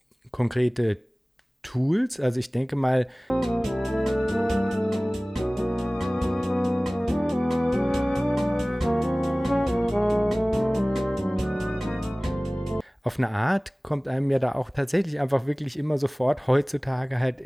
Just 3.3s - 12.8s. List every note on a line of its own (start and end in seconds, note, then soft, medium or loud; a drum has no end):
3.30 3.60 A#1 medium
3.30 3.62 A#2 medium
3.30 3.62 A#3 medium
3.30 3.47 C4 loud
3.30 3.63 C4 medium
3.30 3.59 F4 medium
3.30 3.60 G4 soft
3.30 3.62 G4 medium
3.30 3.61 A#4 soft
3.30 3.62 C5 medium
3.30 3.61 G5 medium
3.30 3.59 C6 medium
3.30 3.62 D#6 medium
3.42 3.69 A#3 medium
3.42 kick soft
3.42 cross-stick medium
3.42 closed hi-hat soft
3.62 4.24 C2 medium
3.62 4.89 E4 soft
3.62 4.09 E4 medium
3.62 4.90 A4 soft
3.62 5.34 D5 medium
3.62 5.34 A5 medium
3.62 5.34 E6 medium
3.62 kick medium
3.62 closed hi-hat medium
3.66 4.49 C3 medium
3.66 3.87 G3 medium
3.66 3.83 A#3 medium
3.66 3.83 E4 medium
3.66 3.83 A4 medium
3.66 4.92 D5 medium
3.85 4.26 E4 medium
3.85 4.26 A4 medium
3.85 closed hi-hat soft
3.89 4.27 A3 medium
4.06 5.15 D4 medium
4.06 cross-stick medium
4.06 closed hi-hat soft
4.28 4.49 G2 medium
4.28 4.91 A#3 medium
4.28 4.76 A#3 medium
4.28 4.91 E4 soft
4.28 4.91 A4 medium
4.28 kick soft
4.28 closed hi-hat soft
4.49 4.70 G2 medium
4.49 5.35 G3 medium
4.49 kick medium
4.49 closed hi-hat medium
4.71 5.32 G2 medium
4.71 5.16 A3 medium
4.71 closed hi-hat soft
4.92 5.23 A#3 medium
4.92 5.36 E4 soft
4.92 5.23 E4 medium
4.92 5.37 A4 soft
4.92 5.23 A4 medium
4.92 5.34 A#4 soft
4.92 cross-stick soft
4.92 closed hi-hat soft
4.96 5.38 D5 soft
5.14 kick soft
5.14 closed hi-hat soft
5.34 5.96 B1 medium
5.34 6.21 B2 soft
5.34 5.50 A#3 soft
5.34 7.01 C#4 loud
5.34 5.50 D#4 soft
5.34 7.03 F#4 soft
5.34 7.04 A#4 soft
5.34 7.06 A#4 medium
5.34 7.06 C#5 soft
5.34 7.06 D#6 medium
5.34 kick medium
5.34 cross-stick medium
5.34 closed hi-hat soft
5.38 5.62 F#3 medium
5.38 5.50 F#4 medium
5.38 7.06 D#5 medium
5.57 6.19 A#3 medium
5.57 6.05 A#3 medium
5.57 6.19 D#4 medium
5.57 6.19 F#4 medium
5.57 closed hi-hat soft
5.78 closed hi-hat soft
6.00 6.21 F#2 medium
6.00 6.45 B3 medium
6.00 kick soft
6.00 cross-stick medium
6.00 closed hi-hat soft
6.21 6.42 F#2 medium
6.21 7.07 F#3 medium
6.21 6.62 A#3 soft
6.21 6.62 D#4 medium
6.21 6.63 F#4 medium
6.21 kick medium
6.21 closed hi-hat medium
6.43 7.04 F#2 medium
6.43 6.92 B3 medium
6.43 closed hi-hat soft
6.64 6.94 A#3 medium
6.64 6.94 D#4 medium
6.64 6.94 F#4 medium
6.64 closed hi-hat soft
6.86 kick soft
6.86 cross-stick medium
6.86 closed hi-hat soft
6.91 7.13 A#3 medium
7.00 7.10 A#3 medium
7.05 7.68 E2 loud
7.05 7.92 E3 medium
7.05 8.37 B3 medium
7.05 8.75 F#4 medium
7.05 8.78 G#4 medium
7.05 8.76 G#4 soft
7.05 8.78 F#5 medium
7.05 8.78 D6 medium
7.05 kick medium
7.05 closed hi-hat medium
7.09 7.21 G#3 soft
7.09 7.21 D4 soft
7.09 7.35 D4 loud
7.09 7.22 F#4 medium
7.09 8.77 B4 soft
7.09 8.78 D6 medium
7.29 7.69 G#3 medium
7.29 7.70 D4 medium
7.29 7.69 F#4 medium
7.29 closed hi-hat soft
7.33 7.79 B3 medium
7.51 cross-stick medium
7.51 closed hi-hat soft
7.72 7.93 B1 medium
7.72 8.34 G#3 medium
7.72 8.34 F#4 medium
7.72 kick soft
7.72 closed hi-hat soft
7.78 8.23 C#4 loud
7.94 8.14 B1 medium
7.94 8.78 B2 medium
7.94 kick medium
7.94 closed hi-hat medium
8.15 8.77 B1 medium
8.15 closed hi-hat soft
8.22 8.62 D4 loud
8.37 8.66 G#3 medium
8.37 8.83 B3 medium
8.37 8.66 D4 soft
8.37 8.66 F#4 medium
8.37 cross-stick medium
8.37 closed hi-hat soft
8.59 kick soft
8.59 closed hi-hat soft
8.78 9.41 D#2 medium
8.78 9.64 D#3 soft
8.78 8.98 F#3 medium
8.78 8.99 C#4 medium
8.78 10.26 C#4 medium
8.78 10.48 F4 medium
8.78 8.99 F4 medium
8.78 10.48 F#4 soft
8.78 10.49 A#4 medium
8.78 10.50 F5 medium
8.78 10.51 C#6 medium
8.78 kick medium
8.78 cross-stick medium
8.78 closed hi-hat medium
8.83 9.06 A#3 medium
8.83 10.50 C#6 medium
9.02 9.63 F#3 medium
9.02 9.46 C4 medium
9.02 9.63 F4 medium
9.02 closed hi-hat soft
9.23 closed hi-hat soft
9.45 9.65 A#1 loud
9.45 9.71 C#4 loud
9.45 kick soft
9.45 cross-stick medium
9.45 closed hi-hat soft
9.67 9.87 A#1 medium
9.67 10.50 A#2 medium
9.67 9.94 F#3 medium
9.67 9.89 A#3 loud
9.67 9.94 C#4 soft
9.67 9.95 F4 medium
9.67 kick medium
9.67 closed hi-hat soft
9.88 10.49 A#1 medium
9.88 10.36 G#3 loud
9.88 closed hi-hat soft
10.10 10.39 F#3 medium
10.10 10.39 C#4 medium
10.10 10.39 F4 medium
10.10 closed hi-hat soft
10.31 10.81 A3 medium
10.31 kick soft
10.31 cross-stick medium
10.31 closed hi-hat soft
10.50 11.13 C2 medium
10.50 11.37 C3 medium
10.50 10.71 G3 soft
10.50 11.35 C4 medium
10.50 11.35 D#4 soft
10.50 11.37 G4 soft
10.50 11.38 A#4 medium
10.50 11.38 C6 medium
10.50 kick medium
10.50 closed hi-hat soft
10.54 10.71 A#3 medium
10.54 10.71 D#4 medium
10.54 11.38 A#4 soft
10.54 11.39 D5 medium
10.74 11.14 G3 medium
10.74 11.14 A#3 medium
10.74 11.14 D#4 medium
10.74 closed hi-hat soft
10.79 11.23 G3 medium
10.96 cross-stick medium
10.96 closed hi-hat soft
11.17 11.40 G2 loud
11.17 11.79 F#3 medium
11.17 11.79 C4 medium
11.17 kick soft
11.17 closed hi-hat soft
11.21 11.84 F#3 medium
11.36 11.58 D2 medium
11.36 12.23 D3 soft
11.36 11.79 D4 medium
11.36 12.22 F#4 soft
11.36 12.21 A4 soft
11.36 12.24 C5 medium
11.36 12.23 C5 soft
11.36 12.24 F#5 medium
11.36 12.24 D#6 medium
11.36 kick medium
11.36 closed hi-hat medium
11.42 12.24 D#5 soft
11.60 12.20 A1 medium
11.60 closed hi-hat soft
11.81 12.11 F#3 medium
11.81 12.02 A#3 medium
11.81 12.11 C4 medium
11.81 12.11 D#4 medium
11.81 cross-stick soft
11.81 closed hi-hat soft
12.02 12.23 A3 medium
12.02 kick soft
12.02 closed hi-hat soft
12.21 12.81 G1 medium
12.21 12.81 F4 medium
12.21 12.81 G4 medium
12.21 12.81 A4 soft
12.21 12.81 A5 medium
12.21 12.81 C6 medium
12.21 kick medium
12.21 cross-stick medium
12.21 closed hi-hat soft
12.25 12.81 G2 medium
12.25 12.81 F3 medium
12.25 12.81 A#3 medium
12.25 12.81 C4 medium
12.25 12.81 C5 medium
12.25 12.81 F5 medium
12.45 closed hi-hat soft
12.66 12.81 A3 medium
12.66 closed hi-hat soft